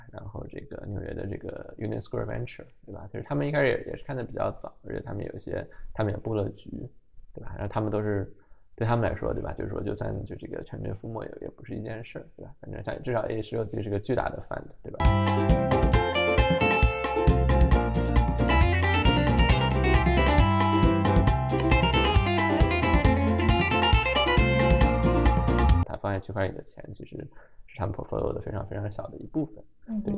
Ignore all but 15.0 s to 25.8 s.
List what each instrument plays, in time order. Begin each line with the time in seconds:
Already playing: clean electric guitar E4, tonewheel organ C5 E5 G5
15.05 upright bass G2, kick, closed hi-hat, shekere
15.27 cross-stick, closed hi-hat, low agogo, shekere
15.37 nylon-string guitar C4 E4 G4, closed hi-hat
15.49 upright bass C2, nylon-string guitar G3 C4 E4, kick, closed hi-hat, high conga, shekere
15.71 nylon-string guitar G3 C4 E4 G4, cross-stick, closed hi-hat, low conga, low agogo, shekere
15.82 kick, closed hi-hat, high conga
15.93 upright bass F2, nylon-string guitar F3 C4 F4 A4, tonewheel organ C5 A5, clean electric guitar C5, kick, cross-stick, closed hi-hat, low agogo, shekere
16.15 nylon-string guitar F3 C4 F4, clean electric guitar D5, closed hi-hat, shekere
16.27 nylon-string guitar C4 F4 A4, closed hi-hat
16.38 clean electric guitar C5, kick, cross-stick, closed hi-hat, low agogo, shekere
16.50 high conga
16.60 nylon-string guitar F3 C4 F4 A4, clean electric guitar A4, closed hi-hat, low conga, shekere
16.71 cross-stick, closed hi-hat, low agogo
16.82 upright bass C2, kick, closed hi-hat, shekere
17.04 cross-stick, closed hi-hat, low agogo
17.16 nylon-string guitar C4 F4 A4, closed hi-hat
17.27 upright bass C2, nylon-string guitar F3 C4 F4 A4, kick, closed hi-hat, high conga, shekere
17.49 nylon-string guitar F3 C4 F4, cross-stick, closed hi-hat, low conga, low agogo, shekere
17.61 kick, closed hi-hat, high conga
17.71 upright bass A#1, nylon-string guitar F3 A#3 D4 A#4, tonewheel organ D5 A#5, kick, cross-stick, closed hi-hat, low agogo, shekere
17.94 nylon-string guitar F3 A#3 D4 A#4, closed hi-hat, high conga, shekere
18.05 nylon-string guitar A#3 D4, closed hi-hat
18.16 kick, cross-stick, closed hi-hat, low agogo, shekere
18.28 high conga
18.38 nylon-string guitar F3 A#3 D4 A#4, closed hi-hat, low conga, shekere
18.49 clean electric guitar E4, cross-stick, closed hi-hat, low agogo
18.61 upright bass F2, clean electric guitar F4, kick, closed hi-hat, shekere
18.73 clean electric guitar F#4
18.83 clean electric guitar G4, cross-stick, closed hi-hat, low agogo, shekere
18.94 nylon-string guitar A#3 D4, clean electric guitar A4, closed hi-hat
19.05 upright bass B1, nylon-string guitar F3 A#3 D4, clean electric guitar A#4, kick, closed hi-hat, high conga, shekere
19.09 nylon-string guitar A#4
19.16 clean electric guitar D4, high conga
19.27 nylon-string guitar F3 A#3 D4, cross-stick, closed hi-hat, low conga, low agogo, shekere
19.31 nylon-string guitar A#4
19.38 clean electric guitar A#4, kick, closed hi-hat, high conga
19.49 upright bass C2, nylon-string guitar E3 C4 E4 G4, clean electric guitar C5, tonewheel organ E5 G5, kick, cross-stick, closed hi-hat, low agogo, shekere
19.61 clean electric guitar A#4
19.72 nylon-string guitar E3 C4 E4, muted clean electric guitar stroke, closed hi-hat, shekere
19.76 nylon-string guitar G4
19.83 nylon-string guitar E4 G4, clean electric guitar F#4, closed hi-hat
19.88 nylon-string guitar C4
19.94 clean electric guitar G4, kick, cross-stick, closed hi-hat, low agogo, shekere
20.06 clean electric guitar F4, high conga
20.16 nylon-string guitar E3 C4 E4 G4, clean electric guitar E4, closed hi-hat, low conga, shekere
20.26 clean electric guitar D4, cross-stick, closed hi-hat, low agogo
20.38 upright bass G2, clean electric guitar E4, kick, closed hi-hat, shekere
20.60 cross-stick, closed hi-hat, low agogo, shekere
20.72 nylon-string guitar C4 E4 G4, closed hi-hat
20.83 upright bass G2, nylon-string guitar E3 C4 E4 G4, kick, closed hi-hat, high conga, shekere
21.05 nylon-string guitar E3 C4 E4 G4, cross-stick, closed hi-hat, low conga, low agogo, shekere
21.16 kick, closed hi-hat, high conga
21.27 upright bass C2, kick, cross-stick, closed hi-hat, low agogo, shekere
21.49 nylon-string guitar C4 E4 G4, closed hi-hat, shekere
21.60 nylon-string guitar E4 G4, muted clean electric guitar stroke, closed hi-hat
21.64 nylon-string guitar C4
21.71 clean electric guitar C5, kick, cross-stick, closed hi-hat, low agogo, shekere
21.82 clean electric guitar A#4, high conga
21.94 nylon-string guitar E3 C4 E4 G4, clean electric guitar A4, closed hi-hat, low conga, shekere
22.04 clean electric guitar G#4, cross-stick, closed hi-hat, low agogo
22.15 upright bass G2, clean electric guitar G4, kick, closed hi-hat, shekere
22.26 clean electric guitar F4
22.37 clean electric guitar E4, cross-stick, closed hi-hat, low agogo, shekere
22.49 nylon-string guitar C4 E4 G4, clean electric guitar D4, closed hi-hat
22.60 upright bass E2, nylon-string guitar E3 C4 E4 G4, clean electric guitar E4, kick, closed hi-hat, high conga, shekere
22.71 clean electric guitar F4
22.82 nylon-string guitar C4 E4 G4, clean electric guitar E4, muted nylon-string guitar stroke, cross-stick, closed hi-hat, low conga, low agogo, shekere
22.93 clean electric guitar D4, kick, closed hi-hat, high conga
23.04 upright bass F2, nylon-string guitar A3 C4, clean electric guitar C4, tonewheel organ F5 A5, muted nylon-string guitar stroke, kick, cross-stick, closed hi-hat, low agogo, shekere
23.17 clean electric guitar C#4
23.27 nylon-string guitar A3 C4 F4, closed hi-hat, shekere
23.38 nylon-string guitar C4 F4, clean electric guitar E4, closed hi-hat
23.49 clean electric guitar F4, kick, cross-stick, closed hi-hat, low agogo, shekere
23.59 clean electric guitar G4, high conga
23.71 nylon-string guitar A3 C4 F4, clean electric guitar A4, closed hi-hat, low conga, shekere
23.82 clean electric guitar A#4, cross-stick, closed hi-hat, low agogo
23.92 upright bass C2, clean electric guitar A4, kick, closed hi-hat, shekere
24.06 clean electric guitar C5
24.15 clean electric guitar D5, cross-stick, closed hi-hat, low agogo, shekere
24.26 nylon-string guitar C4 F4, clean electric guitar B4, closed hi-hat
24.37 upright bass C2, nylon-string guitar A3 C4 F4, clean electric guitar C5, kick, closed hi-hat, high conga, shekere
24.59 nylon-string guitar A3 C4 F4, cross-stick, closed hi-hat, low agogo, shekere
24.70 kick, closed hi-hat, high conga
24.81 upright bass A#1, nylon-string guitar F3 A#3 D4 F4, tonewheel organ A#5 D6, kick, cross-stick, closed hi-hat, low agogo, shekere
25.03 nylon-string guitar F3 A#3 D4 F4, closed hi-hat, high conga, shekere
25.14 nylon-string guitar A#3 D4 F4, closed hi-hat
25.25 kick, cross-stick, closed hi-hat, low agogo, shekere
25.37 high conga
25.47 nylon-string guitar F3 A#3 D4 F4, closed hi-hat, low conga, shekere
25.59 cross-stick, closed hi-hat, low agogo
25.69 upright bass F2, kick, closed hi-hat, shekere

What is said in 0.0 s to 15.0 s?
然后这个纽约的这个 Union Square Venture，对吧？就是他们一开始也也是看的比较早，而且他们有一些，他们也布了局，对吧？然后他们都是对他们来说，对吧？就是说，就算就这个全军覆没也也不是一件事儿，对吧？反正像至少 A 十六 Z 是个巨大的 fund，对吧？